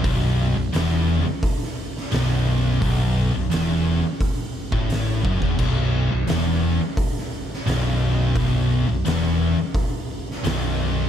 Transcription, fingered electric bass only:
0.04 0.53 B0 loud
0.56 0.73 B0 medium
0.74 1.23 E1 loud
2.13 2.78 B0 loud
2.81 3.30 B0 medium
3.35 3.51 B0 medium
3.53 4.00 E1 loud
4.73 5.21 A1 medium
5.25 5.41 F#1 medium
5.42 5.58 E1 loud
5.59 6.07 B0 medium
6.13 6.28 B0 medium
6.30 6.77 E1 medium
7.67 8.32 B0 medium
8.36 8.84 B0 medium
8.89 9.04 B0 medium
9.05 9.53 E1 loud
10.45 11.08 B0 medium

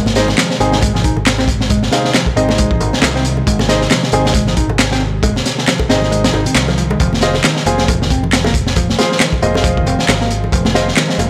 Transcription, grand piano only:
0.16 0.26 D#4 medium
0.16 0.26 G#4 medium
0.16 0.26 C5 medium
0.16 0.26 D#5 medium
0.60 0.76 D#4 medium
0.60 0.76 G#4 medium
0.60 0.76 C5 medium
0.60 0.76 G#5 medium
1.92 2.08 D#4 medium
1.92 2.08 G#4 medium
1.92 2.08 C5 medium
1.92 2.08 F5 medium
2.37 3.67 D#4 medium
2.37 3.67 G#4 medium
2.37 3.67 C5 medium
2.37 3.67 D#5 medium
3.69 3.79 D#4 medium
3.69 3.79 G#4 medium
3.69 3.79 C5 medium
3.69 3.79 D#5 medium
4.13 4.29 D#4 medium
4.13 4.29 G#4 medium
4.13 4.29 C5 medium
4.13 4.29 G#5 medium
5.90 6.99 D#4 medium
5.90 6.99 G#4 medium
5.90 6.99 C5 medium
5.90 6.99 D#5 medium
7.22 7.32 F4 medium
7.22 7.32 G#4 medium
7.22 7.32 C5 medium
7.22 7.33 D#5 medium
7.66 7.82 F4 medium
7.66 7.82 G#4 medium
7.66 7.82 C5 medium
7.66 7.82 G#5 medium
8.98 9.14 F4 medium
8.98 9.14 G#4 medium
8.98 9.14 C5 medium
8.98 9.14 F5 medium
9.43 10.73 F4 medium
9.43 10.73 G#4 medium
9.43 10.73 C5 medium
9.43 10.73 D#5 medium
10.75 10.85 F4 medium
10.75 10.85 G#4 medium
10.75 10.85 C5 medium
10.75 10.85 D#5 medium

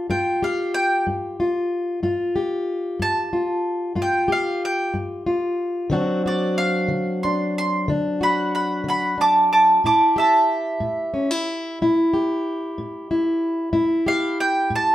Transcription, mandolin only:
0.11 0.41 G5 medium
0.44 0.74 F5 medium
0.74 1.05 G5 loud
3.02 3.96 A5 loud
4.02 4.31 G5 medium
4.32 4.63 F5 medium
4.65 4.95 G5 medium
6.27 6.58 D5 medium
6.58 7.21 F5 medium
7.23 7.54 C6 medium
7.58 7.88 C6 medium
8.23 8.52 F#5 medium
8.23 8.53 B5 medium
8.55 8.84 F#5 medium
8.55 8.86 B5 medium
8.88 9.17 F#5 medium
8.88 9.19 B5 medium
9.21 9.50 A5 medium
9.21 9.51 D6 medium
9.53 9.82 A5 medium
9.53 9.83 D6 medium
9.86 10.15 A5 medium
9.86 10.16 D6 medium
10.18 12.08 E5 medium
10.18 12.09 A5 medium
14.08 14.39 F5 medium
14.40 14.72 G5 medium
14.75 14.95 A5 medium

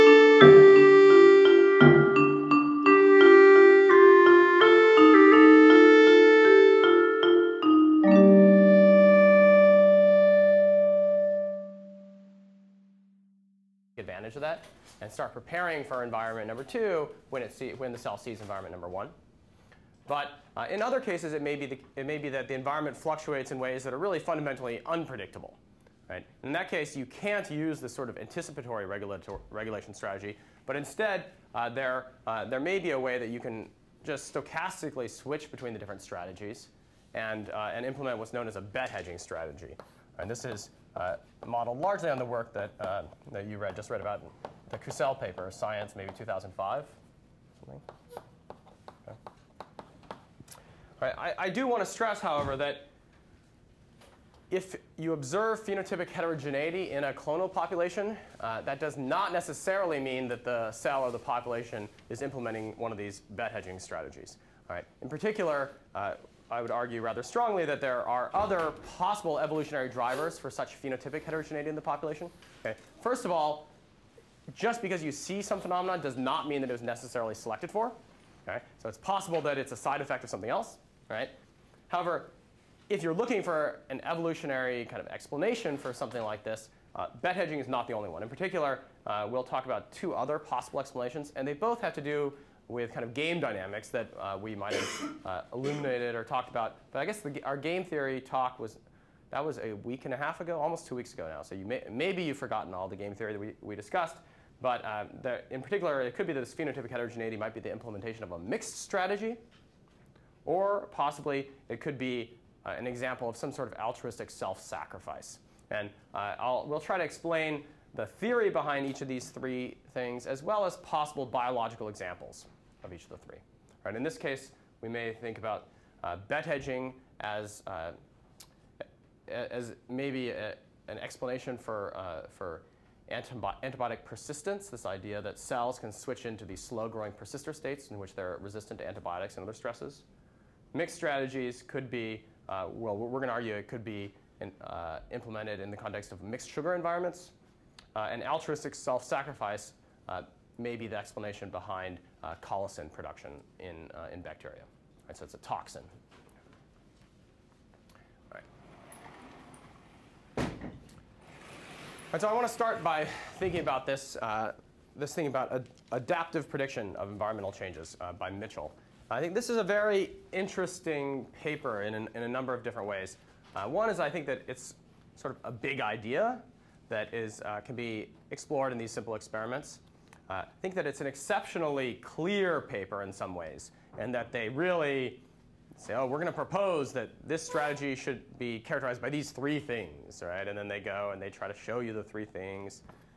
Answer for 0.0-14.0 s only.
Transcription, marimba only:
0.07 0.28 D4 medium
0.41 0.62 G4 medium
0.76 0.97 D4 medium
1.10 1.32 F4 medium
1.45 1.67 F4 medium
1.81 2.02 F4 medium
2.16 2.37 D4 medium
2.51 2.72 D4 medium
2.86 3.07 D4 medium
3.21 3.42 F4 medium
3.56 3.77 F4 medium
3.91 4.12 G4 medium
4.26 4.48 F4 medium
4.61 4.83 F4 medium
4.97 5.19 D#4 medium
5.33 5.55 D#4 medium
5.70 5.92 F4 medium
6.07 6.30 F4 medium
6.45 6.68 G4 medium
6.84 7.07 F4 medium
7.23 7.47 F4 medium
7.63 7.87 D#4 medium
8.04 12.34 G3 soft
8.08 12.38 A#3 soft
8.08 12.42 D4 soft
8.16 12.44 G4 soft

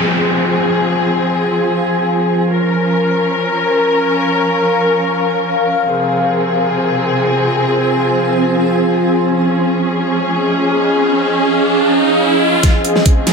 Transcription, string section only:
0.00 5.83 F3 medium
0.00 2.46 C4 medium
0.00 2.46 G#4 medium
2.49 5.84 C#4 medium
2.49 5.84 A#4 medium
5.87 9.22 C3 medium
5.87 12.59 F3 medium
5.87 9.22 C4 medium
5.87 9.22 G#4 medium
9.25 12.60 C#4 medium
9.25 12.60 G#4 medium
12.63 13.33 F3 medium
12.63 13.33 C4 medium
12.63 13.33 G#4 medium

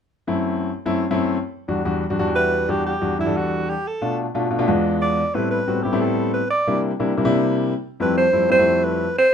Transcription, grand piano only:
0.27 0.68 F#2 medium
0.27 0.68 A3 medium
0.27 0.68 C4 medium
0.27 0.68 E4 medium
0.86 1.03 F#2 medium
0.86 1.03 A3 medium
0.86 1.03 C4 medium
0.86 1.03 E4 loud
1.11 1.36 F#2 medium
1.11 1.36 A3 medium
1.11 1.36 C4 medium
1.11 1.36 E4 loud
1.68 1.80 E2 medium
1.68 1.80 G3 medium
1.68 1.80 D4 medium
1.68 1.80 F#4 medium
1.85 2.03 E2 medium
1.85 2.03 G3 medium
1.85 2.03 D4 medium
1.85 2.03 F#4 medium
2.10 2.16 E2 medium
2.10 2.16 G3 medium
2.10 2.16 D4 medium
2.10 2.16 F#4 medium
2.19 2.65 E2 medium
2.19 2.65 G3 medium
2.19 2.65 D4 medium
2.19 2.66 F#4 loud
2.19 2.27 A5 medium
2.27 2.35 G5 medium
2.36 2.51 E5 medium
2.52 2.68 D5 medium
2.68 2.92 E2 medium
2.68 2.92 G3 medium
2.68 2.92 D4 medium
2.68 2.92 F#4 medium
3.01 3.13 E2 medium
3.01 3.13 G3 medium
3.01 3.13 D4 medium
3.01 3.13 F#4 medium
3.19 3.24 E2 medium
3.19 3.24 G3 medium
3.19 3.25 D4 medium
3.19 3.24 E4 medium
3.26 3.73 E2 medium
3.26 3.73 G3 medium
3.26 3.73 D4 medium
3.26 3.73 A4 medium
4.01 4.25 B2 medium
4.01 4.25 A3 medium
4.01 4.25 D4 medium
4.01 4.25 F4 medium
4.35 4.46 B2 medium
4.35 4.46 A3 medium
4.35 4.46 D4 medium
4.35 4.46 F4 medium
4.50 4.57 B2 medium
4.50 4.57 A3 medium
4.50 4.57 D4 medium
4.50 4.57 F4 medium
4.59 4.67 B2 medium
4.59 4.68 A3 medium
4.59 4.66 D4 medium
4.59 4.66 F4 loud
4.67 5.21 E2 medium
4.67 5.21 G#3 medium
4.67 5.21 B3 medium
4.67 5.21 D4 medium
4.67 5.21 F4 medium
5.35 5.58 A2 medium
5.35 5.58 G3 medium
5.35 5.58 B3 medium
5.35 5.58 C4 medium
5.35 5.58 E4 medium
5.67 5.79 A2 medium
5.67 5.79 G3 medium
5.67 5.79 B3 medium
5.67 5.79 C4 medium
5.67 5.79 F#4 medium
5.85 5.90 A2 medium
5.85 5.90 G3 medium
5.85 5.90 B3 medium
5.85 5.90 C4 medium
5.85 5.90 E4 medium
5.93 6.39 A2 medium
5.93 6.39 G3 medium
5.93 6.39 B3 medium
5.93 6.39 C4 medium
5.93 6.39 E4 medium
6.67 6.90 C3 medium
6.67 6.90 G3 medium
6.67 6.91 A#3 medium
6.67 6.90 D4 medium
6.67 6.91 E4 medium
7.00 7.12 C3 medium
7.00 7.12 G3 medium
7.00 7.12 A#3 medium
7.00 7.12 D4 medium
7.00 7.12 E4 medium
7.17 7.23 C3 medium
7.17 7.23 G3 medium
7.17 7.23 A#3 medium
7.17 7.23 D4 medium
7.17 7.23 E4 medium
7.25 7.72 C3 loud
7.25 7.72 G3 medium
7.25 7.72 A#3 medium
7.25 7.72 D4 medium
7.25 7.72 E4 loud
8.00 8.23 F2 medium
8.00 8.23 G3 medium
8.00 8.23 A3 medium
8.00 8.23 C4 medium
8.00 8.23 E4 medium
8.33 8.45 F2 medium
8.33 8.45 G3 medium
8.33 8.45 A3 medium
8.33 8.45 C4 medium
8.33 8.45 E4 medium
8.49 8.55 F2 medium
8.49 8.55 G3 medium
8.49 8.55 A3 medium
8.49 8.55 C4 medium
8.49 8.55 E4 medium
8.58 9.04 F2 medium
8.58 9.04 G3 medium
8.58 9.05 A3 medium
8.58 9.05 C4 medium
8.58 9.05 E4 medium

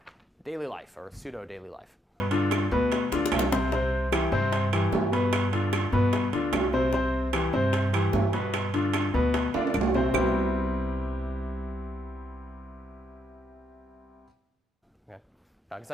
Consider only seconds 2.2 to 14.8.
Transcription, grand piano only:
2.31 2.64 D3 medium
2.31 2.64 D4 medium
2.31 2.64 F4 medium
2.72 3.05 B2 medium
2.72 3.05 B3 medium
2.72 3.05 B4 medium
3.12 3.45 D3 medium
3.12 3.45 D4 medium
3.12 3.45 F4 medium
3.52 3.68 C3 medium
3.52 3.69 C4 medium
3.52 3.69 C5 medium
3.72 4.05 C3 medium
3.72 4.05 C4 medium
3.72 4.05 C5 medium
4.12 4.28 E3 medium
4.12 4.29 E4 medium
4.12 4.29 G4 medium
4.32 4.65 C3 medium
4.32 4.65 C4 medium
4.32 4.65 C5 medium
4.73 5.06 E3 medium
4.73 5.06 E4 medium
4.73 5.06 G4 medium
5.12 5.45 B2 medium
5.12 5.45 B3 medium
5.12 5.46 B4 medium
5.52 5.85 D3 medium
5.52 5.86 D4 medium
5.52 5.86 F4 medium
5.93 6.26 B2 medium
5.93 6.26 B3 medium
5.93 6.26 B4 medium
6.33 6.66 D3 medium
6.33 6.66 D4 medium
6.33 6.66 F4 medium
6.73 6.90 C3 medium
6.73 6.90 C4 medium
6.73 6.90 C5 medium
6.93 7.26 C3 medium
6.93 7.26 C4 medium
6.93 7.27 C5 medium
7.33 7.50 E3 medium
7.33 7.50 E4 medium
7.33 7.50 G4 medium
7.53 7.86 C3 medium
7.53 7.87 C4 medium
7.53 7.87 C5 medium
7.93 8.26 E3 medium
7.93 8.26 E4 medium
7.93 8.27 G4 medium
8.34 8.67 B2 medium
8.34 8.67 B3 medium
8.34 8.67 B4 medium
8.74 9.07 D3 medium
8.74 9.07 D4 medium
8.74 9.07 F4 medium
9.14 9.47 B2 medium
9.14 9.47 B3 medium
9.14 9.47 B4 medium
9.54 9.87 D3 medium
9.54 9.88 D4 medium
9.54 9.88 F4 medium
9.95 10.11 C3 medium
9.95 10.11 C4 medium
9.95 10.12 C5 medium
10.14 14.24 C3 medium
10.14 14.24 G3 medium
10.14 14.24 B3 medium
10.14 14.25 C4 medium
10.14 14.25 E4 medium
10.14 14.25 G4 medium

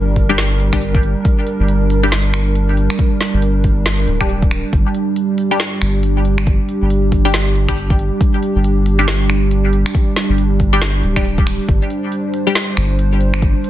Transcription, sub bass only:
0.00 1.15 G1 medium
1.60 2.88 G1 medium
3.34 4.07 G1 medium
4.07 4.62 D1 medium
4.73 4.85 G1 loud
5.82 6.58 G1 loud
6.82 8.10 G1 medium
8.55 9.84 G1 medium
10.29 11.03 G1 medium
11.03 11.58 D1 medium
11.69 11.80 G1 loud
12.77 13.54 G1 loud

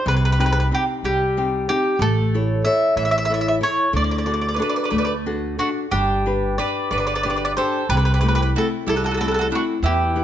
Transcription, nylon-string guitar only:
0.06 0.69 C3 medium
0.39 0.70 C4 soft
0.39 0.70 D#4 soft
0.39 0.71 G4 soft
0.71 1.24 C4 soft
0.71 1.24 D#4 soft
0.71 1.24 G4 soft
1.04 1.67 G3 medium
1.37 1.68 C4 soft
1.37 1.68 D#4 soft
1.37 1.69 G4 medium
1.69 1.94 C4 soft
1.69 1.94 D#4 soft
1.69 1.94 G4 medium
2.01 2.63 A3 medium
2.34 2.64 E4 soft
2.34 2.64 A4 soft
2.34 2.65 C#5 soft
2.65 3.17 E4 soft
2.65 3.17 A4 soft
2.65 3.17 C#5 soft
2.97 3.60 E3 medium
3.30 3.60 E4 soft
3.30 3.60 A4 soft
3.30 3.60 C#5 medium
3.61 3.86 E4 medium
3.61 3.86 A4 soft
3.61 3.87 C#5 medium
3.93 4.57 D3 medium
4.26 4.57 D4 soft
4.26 4.58 F#4 soft
4.26 4.58 A4 medium
4.58 5.13 D4 soft
4.58 5.13 F#4 soft
4.58 5.13 A4 soft
4.92 5.57 A3 medium
5.26 5.57 D4 soft
5.26 5.58 F#4 soft
5.26 5.58 A4 medium
5.59 5.85 D4 soft
5.59 5.86 F#4 soft
5.59 5.86 A4 soft
5.92 6.57 G3 medium
6.26 6.57 D4 soft
6.26 6.57 G4 soft
6.26 6.58 B4 soft
6.58 7.12 D4 soft
6.58 7.12 G4 soft
6.58 7.12 B4 soft
6.90 7.55 D3 medium
7.24 7.56 D4 soft
7.24 7.56 G4 soft
7.24 7.77 D5 soft
7.57 7.83 D4 soft
7.57 7.83 G4 soft
7.90 8.54 C3 medium
8.23 8.55 A3 soft
8.23 8.55 C4 soft
8.23 8.55 E4 medium
8.56 9.08 A3 soft
8.56 9.08 C4 soft
8.56 9.08 E4 medium
8.86 9.50 G3 medium
9.20 9.49 A3 soft
9.20 9.50 C4 soft
9.20 9.51 E4 soft
9.51 9.76 A3 soft
9.51 9.77 C4 soft
9.51 9.77 E4 medium
9.83 10.23 E3 medium
10.16 10.23 B3 soft
10.16 10.23 E4 soft
10.16 10.23 G4 soft

